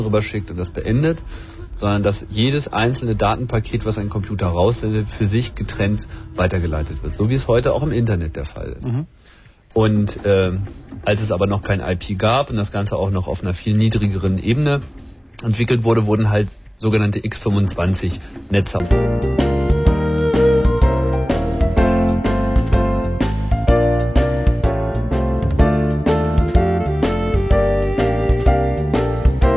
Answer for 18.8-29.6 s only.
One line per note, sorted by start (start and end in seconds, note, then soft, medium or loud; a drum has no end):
18.84 snare soft
18.90 19.17 A#1 medium
18.90 19.66 A#2 medium
18.90 19.22 G#3 medium
18.90 19.22 D4 medium
18.90 19.23 F4 medium
18.90 19.05 G4 medium
18.90 19.23 A#4 medium
18.90 kick medium
18.90 closed hi-hat medium
19.22 19.36 C2 medium
19.22 19.40 G4 medium
19.22 closed hi-hat medium
19.38 19.65 C#2 medium
19.38 19.69 G#3 medium
19.38 19.70 D4 medium
19.38 19.70 F4 medium
19.38 19.72 F4 medium
19.38 19.70 A#4 medium
19.38 snare loud
19.38 closed hi-hat medium
19.70 19.84 D2 medium
19.70 21.61 A#4 loud
19.70 kick medium
19.70 closed hi-hat medium
19.85 20.27 D#2 loud
19.85 20.61 D#3 medium
19.85 20.17 G3 medium
19.85 20.17 A#3 medium
19.85 20.18 D#4 medium
19.85 20.18 A#4 medium
19.85 kick loud
19.85 closed hi-hat medium
20.18 closed hi-hat medium
20.33 20.60 C2 medium
20.33 20.65 G3 medium
20.33 20.65 A#3 medium
20.33 20.66 D#4 medium
20.33 20.66 A#4 medium
20.33 snare medium
20.33 closed hi-hat medium
20.65 20.79 A#1 medium
20.65 20.81 C6 medium
20.65 kick medium
20.65 closed hi-hat medium
20.81 21.22 C2 medium
20.81 21.57 C3 medium
20.81 21.13 A#3 medium
20.81 21.13 C#4 medium
20.81 21.14 E4 medium
20.81 21.14 C5 medium
20.81 21.11 A#5 medium
20.81 kick medium
20.81 closed hi-hat loud
21.13 21.29 G5 medium
21.13 closed hi-hat medium
21.29 21.56 D#1 medium
21.29 21.60 A#3 medium
21.29 21.61 C#4 medium
21.29 21.61 E4 medium
21.29 21.61 C#5 medium
21.29 21.58 F5 medium
21.29 snare loud
21.29 closed hi-hat medium
21.61 21.75 E1 medium
21.61 21.77 E5 medium
21.61 kick medium
21.61 closed hi-hat medium
21.77 22.18 F1 loud
21.77 22.08 A3 loud
21.77 22.08 C4 loud
21.77 22.09 F4 loud
21.77 22.09 C5 loud
21.77 kick loud
21.77 closed hi-hat medium
22.09 closed hi-hat medium
22.24 22.51 G1 medium
22.24 22.56 A3 medium
22.24 22.56 C4 medium
22.24 22.57 F4 medium
22.24 22.57 C5 medium
22.24 snare medium
22.24 closed hi-hat medium
22.56 22.70 A1 medium
22.56 kick medium
22.56 snare soft
22.56 closed hi-hat medium
22.65 snare soft
22.72 22.99 G1 medium
22.72 23.04 A3 medium
22.72 23.04 C4 medium
22.72 23.04 F4 medium
22.72 23.05 C5 medium
22.72 kick loud
22.72 closed hi-hat loud
23.04 23.18 F1 medium
23.04 closed hi-hat medium
23.21 23.47 G#1 medium
23.21 23.50 A5 medium
23.21 snare loud
23.21 closed hi-hat medium
23.51 23.66 A1 medium
23.51 23.97 F5 medium
23.51 kick medium
23.51 closed hi-hat medium
23.67 24.09 A#1 loud
23.67 24.43 A#2 medium
23.67 23.99 A#3 loud
23.67 23.99 D4 medium
23.67 24.00 F4 medium
23.67 24.00 D5 loud
23.67 kick loud
23.67 closed hi-hat medium
24.00 closed hi-hat medium
24.15 24.42 C2 medium
24.15 24.47 A#3 medium
24.15 24.47 D4 medium
24.15 24.48 F4 medium
24.15 24.48 D5 medium
24.15 kick medium
24.15 snare medium
24.15 closed hi-hat medium
24.47 24.61 A#1 medium
24.47 kick medium
24.47 closed hi-hat medium
24.63 24.90 A1 medium
24.63 25.39 A2 medium
24.63 24.95 A3 medium
24.63 24.95 F4 medium
24.63 24.95 G4 medium
24.63 24.96 C#5 medium
24.63 kick medium
24.63 closed hi-hat medium
24.94 25.09 A#1 medium
24.94 closed hi-hat medium
25.11 25.38 C2 medium
25.11 25.43 A3 medium
25.11 25.43 F4 medium
25.11 25.43 G4 medium
25.11 25.43 C5 medium
25.11 snare medium
25.42 25.57 C#2 medium
25.42 mid tom medium
25.51 floor tom medium
25.59 26.00 D2 medium
25.59 26.34 D3 medium
25.59 25.90 A3 loud
25.59 25.91 D4 medium
25.59 25.91 F4 medium
25.59 25.91 D5 loud
25.59 kick loud
25.59 closed hi-hat medium
25.91 closed hi-hat medium
26.06 26.48 D#2 medium
26.06 26.38 A3 medium
26.06 26.39 D4 medium
26.06 26.39 F4 medium
26.06 26.39 A4 medium
26.06 snare medium
26.06 closed hi-hat medium
26.38 26.59 F4 medium
26.38 kick medium
26.38 closed hi-hat medium
26.47 snare soft
26.54 26.81 F2 medium
26.54 26.86 A3 medium
26.54 26.86 D4 medium
26.54 26.87 F4 medium
26.54 26.79 G4 loud
26.54 26.87 F5 medium
26.54 kick loud
26.54 closed hi-hat loud
26.80 26.89 A4 medium
26.86 27.00 D2 medium
26.86 27.06 G4 medium
26.86 closed hi-hat medium
27.02 27.29 F1 medium
27.02 27.34 A3 medium
27.02 27.34 D4 medium
27.02 27.34 F4 medium
27.02 27.37 A4 medium
27.02 27.35 A4 medium
27.02 snare loud
27.02 closed hi-hat medium
27.34 27.48 F#1 medium
27.34 29.26 G4 medium
27.34 kick medium
27.34 closed hi-hat medium
27.50 27.91 G1 medium
27.50 28.26 G2 medium
27.50 27.82 A#3 medium
27.50 27.82 D4 medium
27.50 27.82 G4 medium
27.50 27.83 D5 medium
27.50 kick loud
27.50 closed hi-hat medium
27.82 closed hi-hat medium
27.98 28.25 A1 medium
27.98 28.29 A#3 medium
27.98 28.30 D4 medium
27.98 28.30 G4 medium
27.98 28.30 F5 medium
27.98 snare medium
27.98 closed hi-hat medium
28.29 28.44 A#1 medium
28.29 kick medium
28.29 closed hi-hat medium
28.39 snare soft
28.46 28.73 C2 medium
28.46 28.77 A#3 medium
28.46 28.78 D4 medium
28.46 28.78 G4 medium
28.46 28.78 F5 medium
28.46 kick medium
28.46 closed hi-hat loud
28.77 28.92 D2 medium
28.77 closed hi-hat medium
28.93 29.21 A#1 medium
28.93 29.25 A#3 medium
28.93 29.25 D4 medium
28.93 29.26 G4 medium
28.93 29.26 A4 medium
28.93 snare loud
28.93 closed hi-hat medium
29.25 29.39 C2 medium
29.25 kick medium
29.25 closed hi-hat medium
29.41 29.57 C2 medium
29.41 29.57 C3 medium
29.41 29.57 A#3 loud
29.41 29.57 E4 medium
29.41 29.57 G4 medium
29.41 29.57 C5 loud
29.41 kick loud
29.41 closed hi-hat medium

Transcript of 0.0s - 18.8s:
rüberschickt und das beendet, sondern dass jedes einzelne Datenpaket, was ein Computer raussendet, für sich getrennt weitergeleitet wird. So wie es heute auch im Internet der Fall ist. Mhm. Und äh, als es aber noch kein IP gab und das Ganze auch noch auf einer viel niedrigeren Ebene entwickelt wurde, wurden halt sogenannte X25-Netze